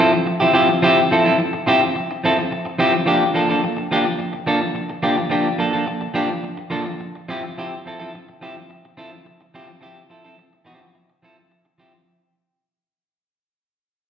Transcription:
Already playing: clean electric guitar F3
0.00 clean electric guitar C4 E4 A4
0.13 muted clean electric guitar stroke
0.26 muted clean electric guitar stroke
0.40 clean electric guitar F3 C4 E4 G4
0.53 clean electric guitar F3 C4 E4 G4
0.69 muted clean electric guitar stroke
0.82 clean electric guitar F3 C4 E4 G4
1.11 clean electric guitar F3 C4 E4 A4
1.25 clean electric guitar F3 C4 E4 A4
1.39 muted clean electric guitar stroke
1.53 muted clean electric guitar stroke
1.66 clean electric guitar F3 C4 E4 G4
1.82 muted clean electric guitar stroke
1.95 muted clean electric guitar stroke
2.11 muted clean electric guitar stroke
2.24 clean electric guitar F3 C4 E4 A4
2.39 muted clean electric guitar stroke
2.52 muted clean electric guitar stroke
2.65 muted clean electric guitar stroke
2.79 clean electric guitar F3 C4 E4 G4
2.94 muted clean electric guitar stroke
3.06 clean electric guitar F3 A#3 D4 G4
3.34 clean electric guitar F3 A#3 D4 A4
3.49 clean electric guitar F3 A#3 D4 A4
3.64 muted clean electric guitar stroke
3.77 muted clean electric guitar stroke
3.91 clean electric guitar F3 A#3 D4 G4
4.06 muted clean electric guitar stroke
4.19 muted clean electric guitar stroke
4.33 muted clean electric guitar stroke
4.46 clean electric guitar F3 A#3 D4 A4
4.62 muted clean electric guitar stroke
4.74 muted clean electric guitar stroke
4.90 muted clean electric guitar stroke
5.03 clean electric guitar F3 A#3 D4 G4
5.17 muted clean electric guitar stroke
5.30 clean electric guitar F3 A#3 D4 G4
5.58 clean electric guitar F3 A#3 D4 A4
5.73 clean electric guitar F3 A#3 D4 A4
5.86 muted clean electric guitar stroke
6.01 muted clean electric guitar stroke
6.14 clean electric guitar F3 A#3 D4 G4
6.29 muted clean electric guitar stroke
6.43 muted clean electric guitar stroke
6.57 muted clean electric guitar stroke
6.70 clean electric guitar F3 A#3 D4 A4
6.86 muted clean electric guitar stroke
7.00 muted clean electric guitar stroke
7.15 muted clean electric guitar stroke
7.28 clean electric guitar F3 C4 E4 G4
7.43 muted clean electric guitar stroke
7.57 clean electric guitar F3 C4 E4 G4
7.86 clean electric guitar F3 C4 E4 A4
8.00 clean electric guitar F3 C4 E4 A4
8.14 muted clean electric guitar stroke
8.29 muted clean electric guitar stroke
8.41 clean electric guitar F3 C4 E4 G4
8.56 muted clean electric guitar stroke
8.69 muted clean electric guitar stroke
8.85 muted clean electric guitar stroke
8.97 clean electric guitar F3 C4 E4 A4
9.12 muted clean electric guitar stroke
9.25 muted clean electric guitar stroke
9.41 muted clean electric guitar stroke
9.54 clean electric guitar F3 C4 E4 G4
9.68 muted clean electric guitar stroke
9.81 clean electric guitar F3 C4 E4 G4
10.10 clean electric guitar F3 C4 E4 A4
10.24 clean electric guitar F3 C4 E4 A4
10.38 muted clean electric guitar stroke
10.53 muted clean electric guitar stroke
10.65 clean electric guitar F3 C4 E4 G4
10.81 muted clean electric guitar stroke
10.94 muted clean electric guitar stroke
11.10 muted clean electric guitar stroke
11.22 clean electric guitar F3 C4 E4 A4
11.38 muted clean electric guitar stroke
11.51 muted clean electric guitar stroke
11.65 muted clean electric guitar stroke
11.78 clean electric guitar F3 C4 E4 G4
11.94 muted clean electric guitar stroke

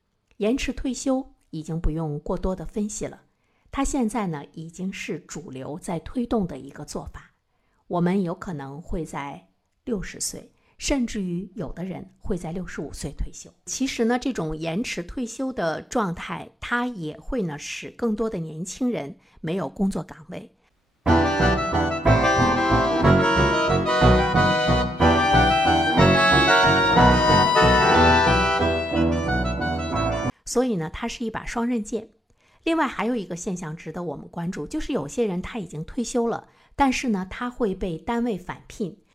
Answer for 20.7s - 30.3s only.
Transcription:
21.06 upright piano E2 D3 E3 G3 B3 E4, double bass E2, bandoneon D4 E4 G4 B4
21.24 bandoneon D5
21.39 upright piano B1 B2 D3 G3 B3 E4, double bass B1, bandoneon D4 E4 G4 F#5
21.57 bandoneon E5
21.72 double bass E2, upright piano E2 D3 E3 G3 B3 E4, bandoneon D4 E4 G4 F#5
21.90 bandoneon E5
22.05 double bass A1, upright piano A1 A2 C3 G3 A3 E4, bandoneon A3 C4 G4 C5 E5
22.23 bandoneon G4 D5
22.38 double bass E1, upright piano E1 E2 C3 G3 A3 E4, bandoneon A3 C4 G4
22.55 bandoneon E4 G4 C5
22.71 double bass A1, upright piano A1 A2 C3 G3 A3 E4, bandoneon A3 C4 G4
22.91 upright piano D#2
22.96 upright piano E2 F2
23.03 double bass F#1, upright piano F#2 C#3 F#3 A#3 E4, bandoneon A#3 E4 F#4 A#4 C#5
23.21 bandoneon E4 A#4 C#5
23.36 upright piano C#2 C#3 F#3 A#3 E4, double bass C#2, bandoneon A#3 E4 F#4
23.53 bandoneon D#5
23.68 double bass F#1, upright piano F#2 C#3 F#3 A#3 E4, bandoneon A#3 E4 F#4 E5
23.86 bandoneon F#4 B4 D#5
24.01 upright piano B1 B2 D#3 F#3 B3 F#4, double bass B1, bandoneon B3 D#4 F#4
24.18 bandoneon G5
24.34 upright piano F#1 F#2 D#3 F#3 B3 F#4, double bass F#1, bandoneon B3 D#4 F#4 B4 D#5 F#5
24.67 double bass B1, upright piano B1 B2 D#3 F#3 B3 F#4, bandoneon B3 D#4 F#4
25.00 double bass E2, upright piano E2 D3 E3 G3 B3 E4, bandoneon D4 E4 G4 B4, violin G5
25.17 bandoneon D5
25.32 double bass B1, upright piano B1 B2 D3 G3 B3 E4, bandoneon D4 E4 G4 F#5
25.50 bandoneon E5
25.65 upright piano E2 D3 E3 G3 B3 E4, double bass E2, bandoneon D4 E4 G4 F#5
25.82 upright piano D#2, bandoneon G5
25.90 upright piano E2 F2
25.97 double bass F#1, upright piano F#2 C#3 F#3 A#3 E4, bandoneon A#3 E4 F#4 C#5 E5 A#5, violin F#5
26.15 bandoneon C#5 E5 G#5
26.31 upright piano C#2 C#3 F#3 A#3 E4, double bass C#2, bandoneon A#3 E4 F#4
26.47 bandoneon A#4 C#5 F#5
26.63 double bass F#1, upright piano F#2 C#3 F#3 A#3 E4, bandoneon A#3 E4 F#4, violin A#5
26.80 double bass A1
26.84 upright piano G#1
26.89 upright piano A1 A#1
26.96 upright piano B1 B2 D#3 A3 B3 F#4, double bass B1, bandoneon B3 D#4 F#4 A4 B4, violin B5
27.12 bandoneon D#5
27.29 upright piano F#1 F#2 D#3 A3 B3 F#4, double bass F#1, bandoneon B3 D#4 A4 F#5
27.46 bandoneon E5
27.55 bandoneon F#4 A4 D#5
27.61 upright piano B1 B2 D#3 A3 B3 F#4, double bass B1, bandoneon B3 D#4 A4
27.78 upright piano C#2, double bass D2, bandoneon G4 B4 E5
27.85 upright piano D2
27.89 upright piano D#2 E3 G3 B3
27.93 upright piano E2 G4, double bass E2, bandoneon B3 E4 G4, violin A5
28.25 upright piano B1 B2 E3 G3 B3 G4, double bass B1, bandoneon B3 E4 G4, violin G5
28.59 upright piano E2 E3 G3 B3 G4, double bass E2, bandoneon B3 E4 G4, violin E5
28.90 double bass E2, upright piano E2 D3 E3 G3 B3
28.95 upright piano E4, bandoneon B4
29.11 bandoneon D5
29.24 upright piano B1 B2 D3 G3 B3 E4, double bass B1, bandoneon F#5
29.44 bandoneon E5
29.57 double bass E2, upright piano E2 D3 E3 G3 B3, bandoneon F#5
29.61 upright piano E4
29.78 bandoneon E5
29.90 double bass A1, upright piano A1 A2 C3 G3 A3 E4
29.95 bandoneon E5
30.11 bandoneon D5
30.23 double bass E1, upright piano E1 E2 C3 G3 A3
30.27 upright piano E4

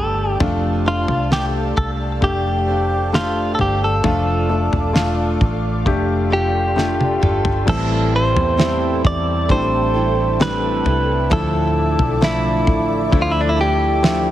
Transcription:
Already playing: fingered electric bass G1, grand piano A3 D4 G4, steel-string acoustic guitar D4 G4 A4, clean electric guitar A4, ambient pad A4 D5 G5 A5
0.40 fingered electric bass F1, grand piano C3 A3 D4 F4, steel-string acoustic guitar F3 A3 D4 A4 C5, ambient pad D5 F5, kick, floor tom
0.85 grand piano A3 D4 F4, steel-string acoustic guitar D4 A4 C5, clean electric guitar F4
1.08 fingered electric bass C2, floor tom
1.31 steel-string acoustic guitar A3 D4 A4 C5, grand piano A3 D4 G4, clean electric guitar G4, snare
1.77 fingered electric bass C2, clean electric guitar A4, kick, floor tom
2.21 fingered electric bass F1, grand piano A3 D4 G4, clean electric guitar G4, kick, floor tom
2.67 steel-string acoustic guitar D4 A4 C5
3.12 steel-string acoustic guitar A3 D4 A4 C5, grand piano A3 D4 G4, clean electric guitar F4, snare
3.55 clean electric guitar A4, steel-string acoustic guitar C5
3.59 fingered electric bass G1, steel-string acoustic guitar D4 A4, clean electric guitar G4, floor tom
3.84 clean electric guitar A4
4.03 fingered electric bass F1, steel-string acoustic guitar F3 A3 D4 F4 A4, grand piano F3 A3 D4 F4, ambient pad F5 D6, kick, floor tom
4.49 grand piano A3 D4 F4, steel-string acoustic guitar D4 F4 A4
4.73 fingered electric bass E1, floor tom
4.93 grand piano A3 D4 F4, steel-string acoustic guitar A3 D4 F4, snare
4.98 steel-string acoustic guitar A4
5.41 fingered electric bass A1, kick, floor tom
5.85 fingered electric bass F1, grand piano A3 D4 G4, ambient pad C6, kick, floor tom
6.30 steel-string acoustic guitar D4 F4 A4, clean electric guitar G4
6.76 steel-string acoustic guitar A3 D4 F4 A4, grand piano A3 D4 G4, snare
7.01 high tom
7.21 fingered electric bass G1, steel-string acoustic guitar D4 F4 A4, mid tom
7.45 floor tom
7.66 fingered electric bass A1, grand piano A2 E3 G3 A3 C4 E4, steel-string acoustic guitar A2 E3 G3 C4 E4 A4, ambient pad A4 E5 G5 A5, clean electric guitar A4, kick, floor tom, crash
8.16 clean electric guitar C5
8.36 fingered electric bass E2, floor tom
8.57 steel-string acoustic guitar A2 E3 G3 C4 E4 A4, grand piano G3 A3 C4 E4, snare
9.04 fingered electric bass E2, clean electric guitar D5, kick, floor tom
9.48 fingered electric bass A1, steel-string acoustic guitar G3 C4 E4 A4, grand piano G3 A3 C4 D4, clean electric guitar C5, kick, floor tom
9.94 steel-string acoustic guitar G3 C4 E4 A4
10.39 steel-string acoustic guitar A2 E3 G3 C4 E4 A4, grand piano G3 A3 C4 D4, clean electric guitar B4, snare
10.84 fingered electric bass C2, steel-string acoustic guitar G3 C4 E4 A4, floor tom
11.29 fingered electric bass D2, grand piano A2 F3 A3 D4 E4, steel-string acoustic guitar D3 F3 A3 D4 E4 A4, clean electric guitar A4, ambient pad D5 D6, kick, floor tom
11.99 fingered electric bass B1, floor tom
12.21 steel-string acoustic guitar D3 F3 A3 D4 E4 A4, grand piano F3 A3 D4 E4, clean electric guitar E4, snare
12.67 fingered electric bass A1, kick, floor tom
13.11 fingered electric bass D2, grand piano F3 A3 D4 E4, steel-string acoustic guitar A3 D4 E4 A4, kick, floor tom
13.22 clean electric guitar F4
13.32 clean electric guitar E4
13.41 clean electric guitar D4
13.49 clean electric guitar E4
13.57 steel-string acoustic guitar A3 D4 E4 A4
13.61 clean electric guitar G4
14.03 steel-string acoustic guitar D3 F3 A3 D4 E4 A4, grand piano F3 A3 D4 E4, snare

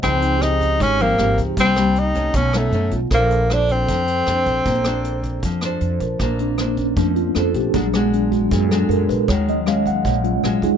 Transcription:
0.02 upright bass C#2, nylon-string guitar C#3 F3 C4 D#4, tenor saxophone C4, tine electric piano G#4, kick, cross-stick, closed hi-hat
0.22 tine electric piano D#4, closed hi-hat
0.38 nylon-string guitar F3 C4, tine electric piano G4, cross-stick, closed hi-hat
0.42 nylon-string guitar D#4, tenor saxophone D#4
0.52 tine electric piano G#4
0.61 tine electric piano D#4, kick, closed hi-hat
0.80 upright bass G#1, nylon-string guitar G#2, tenor saxophone C#4, kick, closed hi-hat
0.99 nylon-string guitar F3 C4 D#4, tenor saxophone A#3, closed hi-hat
1.18 upright bass G#1, nylon-string guitar F3 C4 D#4, tine electric piano G4, cross-stick, closed hi-hat
1.38 upright bass C#2, kick, closed hi-hat
1.57 upright bass C2, nylon-string guitar C3 G3 A#3 D#4, tenor saxophone C4, kick, closed hi-hat
1.76 nylon-string guitar G3 A#3 D#4, cross-stick, closed hi-hat
1.96 tenor saxophone D#4, closed hi-hat
2.15 nylon-string guitar A3 C#4 D#4, kick, closed hi-hat
2.33 upright bass B1, nylon-string guitar B2, tenor saxophone C#4, kick, closed hi-hat
2.53 nylon-string guitar A3 C#4 D#4, tenor saxophone A3, cross-stick, closed hi-hat
2.72 upright bass F#2, nylon-string guitar A3 C#4 D#4, closed hi-hat
2.91 upright bass B1, tine electric piano F4, kick, closed hi-hat
3.10 upright bass A#1, nylon-string guitar A#3 D4 A4 C5, tenor saxophone A#3, tine electric piano A4, kick, cross-stick, closed hi-hat
3.30 closed hi-hat
3.50 nylon-string guitar D4 A4 C5, tenor saxophone D4, cross-stick, closed hi-hat
3.69 tenor saxophone C4, kick, closed hi-hat
3.88 nylon-string guitar F3, kick, closed hi-hat
4.07 closed hi-hat
4.26 upright bass F2, nylon-string guitar D4 A4 C5, cross-stick, closed hi-hat
4.46 upright bass A#1, kick, closed hi-hat
4.65 upright bass A#1, nylon-string guitar A#3, tine electric piano C5, kick, closed hi-hat
4.84 nylon-string guitar D4 A4 C5, cross-stick, closed hi-hat
5.04 closed hi-hat
5.23 kick, closed hi-hat
5.43 upright bass F2, nylon-string guitar F3, kick, closed hi-hat
5.61 nylon-string guitar D4 A4 C5, cross-stick, closed hi-hat
5.81 upright bass F2, closed hi-hat
6.00 upright bass A#1, tine electric piano A#4, kick, closed hi-hat
6.19 upright bass A#1, nylon-string guitar A#3 D4 A4 C5, kick, cross-stick, closed hi-hat
6.39 tine electric piano C4 D4, closed hi-hat
6.58 tine electric piano A#3, nylon-string guitar D4 A4 C5, cross-stick, closed hi-hat
6.77 tine electric piano C#4, kick, closed hi-hat
6.96 upright bass F2, nylon-string guitar F3, tine electric piano A3 C4 D4, kick, closed hi-hat
7.16 tine electric piano F4, closed hi-hat
7.35 upright bass F2, nylon-string guitar D4 A4 C5, tine electric piano A4, cross-stick, closed hi-hat
7.54 upright bass A#1, tine electric piano G4, kick, closed hi-hat
7.74 upright bass A#1, nylon-string guitar A#2 G#3 D4 F#4, tine electric piano F#3 G#3 D4 G#4, kick, closed hi-hat
7.94 nylon-string guitar G#3 D4 F#4, tine electric piano B3, cross-stick, closed hi-hat
8.13 tine electric piano D4, closed hi-hat
8.31 tine electric piano F#3 G#3 D4 F#4, kick, closed hi-hat
8.51 upright bass F#2, nylon-string guitar A#2, tine electric piano G#4, kick, closed hi-hat
8.69 nylon-string guitar G#3 D4 F#4, tine electric piano A4, cross-stick, closed hi-hat
8.89 upright bass F#2, tine electric piano A#4, closed hi-hat
9.09 upright bass A#1, tine electric piano B4, kick, closed hi-hat
9.28 upright bass D#2, nylon-string guitar D#3 G#3 C#4 F#4, tine electric piano C#5, kick, cross-stick, closed hi-hat
9.48 tine electric piano F#3 G#3 C#4 D#5, closed hi-hat
9.66 nylon-string guitar G#3 C#4 F#4, tine electric piano F5, cross-stick, closed hi-hat
9.86 tine electric piano F#5, kick, closed hi-hat
10.05 upright bass A#1, nylon-string guitar A#2, kick, closed hi-hat
10.23 tine electric piano F#3 G#3 C#4 F4, closed hi-hat
10.43 upright bass A#1, nylon-string guitar G#3 C#4 F#4, cross-stick, closed hi-hat
10.62 upright bass D#2, tine electric piano G#3 D#4 F4 G#4, kick, closed hi-hat

